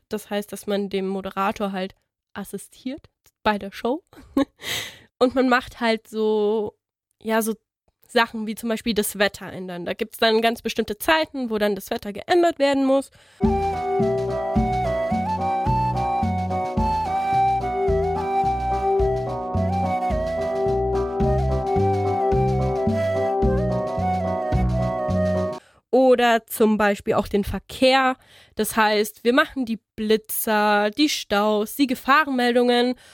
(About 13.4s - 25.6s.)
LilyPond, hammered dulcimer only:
\new Staff \with { instrumentName = "Hammered dulcimer" } { \time 2/4 \key e \minor \tempo 4 = 108 r8 <g b e' g'>8 r8 <g b e' g'>8 | r8 <fis b dis' fis'>8 r8 <fis b dis' fis'>8 | r8 <fis b dis' fis'>8 r8 <fis b dis' fis'>8 | r8 <g b e' g'>8 r8 <g b e' g'>8 |
r8 <g b e' g'>8 r8 <g b e' g'>8 | r8 <fis b dis' fis'>8 r8 <fis b dis' fis'>8 | r8 <g b e' g'>8 r8 <g b e' g'>8 | r8 <g c' e' g'>8 r8 <g c' e' g'>8 |
r8 <g c' e' g'>8 r8 <g c' e' g'>8 | r8 <fis b dis' fis'>8 r8 <fis b dis' fis'>8 | r8 <fis b dis' fis'>8 r8 <fis b dis' fis'>8 | }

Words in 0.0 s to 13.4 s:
Das heißt, dass man dem Moderator halt assistiert bei der Show. und man macht halt so, ja, so Sachen wie zum Beispiel das Wetter ändern. Da gibt es dann ganz bestimmte Zeiten, wo dann das Wetter geändert werden muss.